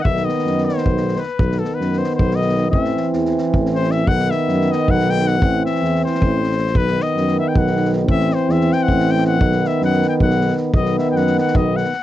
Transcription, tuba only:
\new Staff \with { instrumentName = "Tuba" } { \clef bass \time 7/8 \tempo 4 = 157 b,,4 fis,4 b,,4. | b,,4 fis,4 b,,4. | a,,4 e,4 a,,4. | b,,4 fis,4 b,,4. |
a,,4 e,4 a,,4. | b,,4 fis,4 b,,4. | a,,4 e,4 a,,4. | b,,4 fis,4 b,,4. |
b,,4 fis,4 b,,4. | }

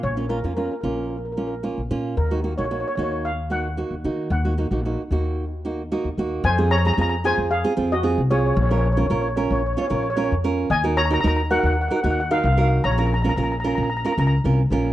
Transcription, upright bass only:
\new Staff \with { instrumentName = "Upright bass" } { \clef bass \time 4/4 \key bes \minor \tempo 4 = 112 bes,,8. f,8 r16 bes,,4.~ bes,,16 bes,,16 bes,8 | ees,8. bes,,8 r16 ees,4.~ ees,16 ees,16 ees8 | ees,8. bes,,8 r16 ees,4.~ ees,16 ees,16 ees,8 | f,4 f,8. f,8 r16 f,8. c,8. |
bes,,4 bes,,8. bes,,8 r16 bes,,8. f,8. | ees,4 ees,8. ees,8 r16 ees,8. c,8. | bes,,4 bes,,8. bes,,8 r16 des,8 c,8 bes,,8 | }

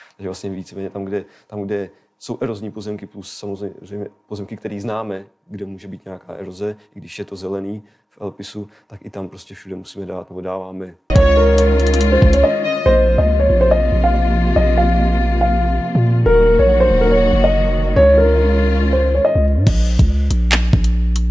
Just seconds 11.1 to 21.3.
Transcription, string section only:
\new Staff \with { instrumentName = "String section" } { \time 4/4 \key bes \minor \tempo 4 = 141 << { <aes des' f'>1 | <f bes f'>1~ | <f bes f'>1 | <ges bes ges'>1 |
<aes des' f'>1 | r1 | } \\ { ees1 | c1~ | c1 | ees1~ |
ees1 | r1 | } >> }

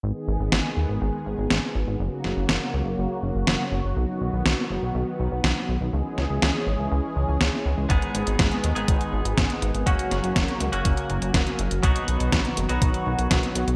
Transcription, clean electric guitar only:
\new Staff \with { instrumentName = "Clean electric guitar" } { \time 4/4 \key gis \minor \tempo 4 = 122 r1 | r1 | r1 | r1 |
<gis, gis b dis' gis'>4.~ <gis, gis b dis' gis'>16 <gis, gis b dis' gis'>2~ <gis, gis b dis' gis'>16 | <fis ais cis' fis'>4.~ <fis ais cis' fis'>16 <fis ais cis' fis'>2~ <fis ais cis' fis'>16 | <b, fis b dis' fis'>4.~ <b, fis b dis' fis'>16 <b, fis b dis' fis'>2~ <b, fis b dis' fis'>16 | }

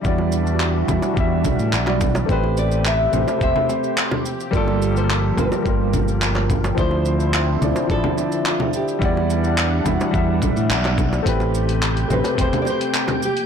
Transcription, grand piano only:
\new Staff \with { instrumentName = "Grand piano" } { \time 4/4 \key a \minor \tempo 4 = 107 <g e' fis' d''>4. <g e' fis' e''>8 <g e' fis' e''>4~ <g e' fis' e''>16 <g e' fis' d''>8. | <a c' g' b'>4. <a c' g' c''>8 <a c' g' c''>4. r8 | <g bes f' a'>4. <g bes f' bes'>8 <g bes f' bes'>2 | <f d' e' c''>4. <f d' e' d''>8 <f d' e' d''>2 |
<g e' d'' fis''>4. <g e' fis' e''>8 <g e' e'' fis''>2 | <a c' g' b'>4. <a c' g' c''>8 <a c' g' c''>4. r8 | }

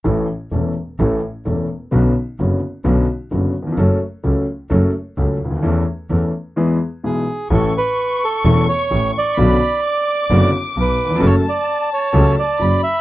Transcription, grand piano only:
\new Staff \with { instrumentName = "Grand piano" } { \clef bass \time 4/4 \key a \major \tempo 4 = 129 <a,, a, e a cis' a'>8 r8 <e,, e, e a cis' a'>8 r8 <a,, a, e a cis' a'>8 r8 <e,, e, e a cis' a'>8 r8 | <b,, b, d b cis' fis'>8 r8 <fis,, fis, d b cis' fis'>8 r8 <b,, b, d b cis' fis'>8 r8 <fis,, fis, d b cis' fis'>8 r32 dis,32 e,32 f,32 | <fis, fis a cis' a'>8 r8 <cis, cis fis a cis' a'>8 r8 <fis, fis a cis' a'>8 r8 <cis, cis fis a cis' a'>8 r32 cis,32 d,32 dis,32 | <e, e a cis' a'>8 r8 <e, e a cis' a'>8 r8 <e, e gis b gis'>8 r8 <b,, b, e gis b gis'>8 r8 |
<a,, a, e a cis' a'>8 r4. <e,, e, e a cis' a'>8 r8 <a,, a,>8 r8 | <b,, b, d b cis' fis'>8 r4. <fis,, fis, d b cis' fis'>8 r8 <b,, b,>8 r32 dis,32 e,32 f,32 | <fis, fis a cis' a'>8 r4. <cis, cis fis a cis' a'>8 r8 <fis, fis>8 r8 | }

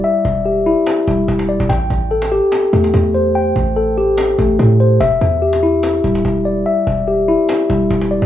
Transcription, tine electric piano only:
\new Staff \with { instrumentName = "Tine electric piano" } { \time 4/4 \key a \minor \tempo 4 = 145 <g e' d'' e''>4 g'8 e'4 g4 d''8 | g''4 a'8 g'4 a4 c''8 | g''4 a'8 g'4 a4 c''8 | e''4 g'8 e'4 g4 d''8 |
e''4 g'8 e'4 g4 d''8 | }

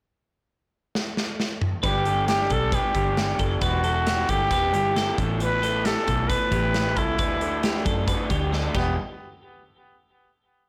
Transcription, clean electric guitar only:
\new Staff \with { instrumentName = "Clean electric guitar" } { \time 4/4 \key g \major \tempo 4 = 135 r1 | b'8 a'8 g'8 a'8 b'8 g'4 a'8 | b'8 a'8 g'8 a'8 b'8 g'8 a'4 | b'8 a'8 g'8 a'8 b'8 g'4 a'8 |
b'8 a'8 g'8 a'8 b'8 g'8 a'8 g'8 | r1 | }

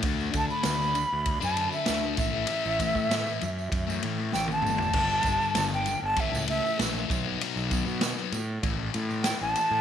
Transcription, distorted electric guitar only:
\new Staff \with { instrumentName = "Distorted electric guitar" } { \clef bass \time 4/4 \key a \dorian \tempo 4 = 98 <d a d'>8 <d a d'>8 <d a d'>16 <a d'>8. r16 <a d'>16 <d a d'>16 <a d'>16 <d a d'>16 <a d'>16 <a, e a>16 <e a>16 | <a, e a>8 <a, e a>8 <a, e a>16 <e a>8. r16 <e a>16 <a, e a>16 <e a>16 <a, e a>16 <e a>16 <a, e a>16 <e a>16 | <g, d g>8 <g, d g>8 <g, d g>16 <d g>8. <a, e a>16 <e a>16 <a, e a>16 <e a>16 <a, e a>16 <e a>16 <b, fis b>16 <fis b>16 | <b, fis b>8 <b, fis b>8 <b, fis b>16 <fis b>8. <a, e a>16 <e a>16 <a, e a>16 <e a>16 <a, e a>16 <e a>16 <a, e a>16 <e a>16 | }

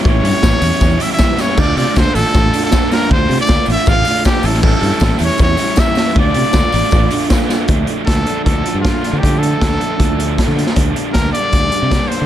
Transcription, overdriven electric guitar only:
\new Staff \with { instrumentName = "Overdriven electric guitar" } { \time 4/4 \key d \minor \tempo 4 = 157 <a, e g cis' e'>8 <a, e g cis' e'>8 <a, e g cis' e'>8 <a, e g cis' e'>8 <a, e g cis' e'>8 <a, e g cis' e'>8 <a, e g cis' e'>8 <a, e g cis' e'>8 | <d a d' f'>8 <d a d' f'>8 <d a d' f'>8 <d a d' f'>8 <d a d' f'>8 <d a d' f'>8 <d a d' f'>8 <d a d' f'>8 | <d a d' f'>8 <d a d' f'>8 <d a d' f'>8 <d a d' f'>8 <d a d' f'>8 <d a d' f'>8 <d a d' f'>8 <a, e g cis' e'>8 | <a, e g cis' e'>8 <a, e g cis' e'>8 <a, e g cis' e'>8 <a, e g cis' e'>8 <a, e g cis' e'>8 <a, e g cis' e'>8 <a, e g cis' e'>8 <a, e g cis' e'>8 |
<d a d' f'>8 <d a d' f'>8 <d a d' f'>8 <d a d' f'>8 <d a d' f'>8 <d a d' f'>8 <d a d' f'>8 <d a d' f'>8 | <d f a d'>8 <f a d'>8 <d f a d'>8 <d f a d'>8 <d f a d'>8 <d f a d'>8 <d f a d'>8 <f a d'>8 | <d f a d'>8 <f a d'>8 <d f a d'>8 <d f a d'>8 <d f a d'>8 <d f a d'>8 <d f a d'>8 <f a d'>8 | <d g bes d'>8 <g bes d'>8 <d g bes d'>8 <d g bes d'>8 <d g bes d'>8 <d g bes d'>8 <d g bes d'>8 <g bes d'>8 | }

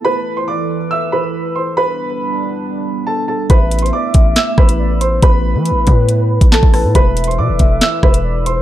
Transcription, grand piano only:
\new Staff \with { instrumentName = "Grand piano" } { \time 4/4 \key a \minor \tempo 4 = 139 <b' b''>8. <c'' c'''>16 <d'' d'''>4 <e'' e'''>8 <b' b''>4 <c'' c'''>8 | <b' b''>2. <a' a''>8 <a' a''>8 | <b' b''>8. <c'' c'''>16 <d'' d'''>4 <e'' e'''>8 <b' b''>4 <c'' c'''>8 | <b' b''>2. <a' a''>8 <a' a''>8 |
<b' b''>8. <c'' c'''>16 <d'' d'''>4 <e'' e'''>8 <b' b''>4 <c'' c'''>8 | }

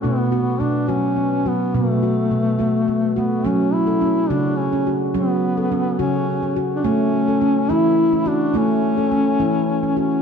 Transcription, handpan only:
<<
  \new Staff \with { instrumentName = "Handpan" } { \time 6/8 \key fis \phrygian \tempo 4. = 70 b8 fis'8 b8 fis'8 b8 fis'8 | b8 fis'8 b8 fis'8 b8 fis'8 | cis'8 r16 a'16 cis'8 fis'8 r16 cis'16 fis'8 | cis'8 r16 a'16 cis'8 fis'8 r16 cis'16 fis'8 |
cis'8 r16 a'16 cis'8 e'8 r16 cis'16 fis'8 | cis'8 r16 a'16 cis'8 e'8 r16 cis'16 fis'8 | }
  \new Staff \with { instrumentName = "Handpan" } { \clef bass \time 6/8 \key fis \phrygian b,4 b,8 fis8 r8 fis8 | b,4 b,8 a8 r8 a8 | fis4. cis4. | fis4. cis4. |
a4. e4. | a4. e4. | }
>>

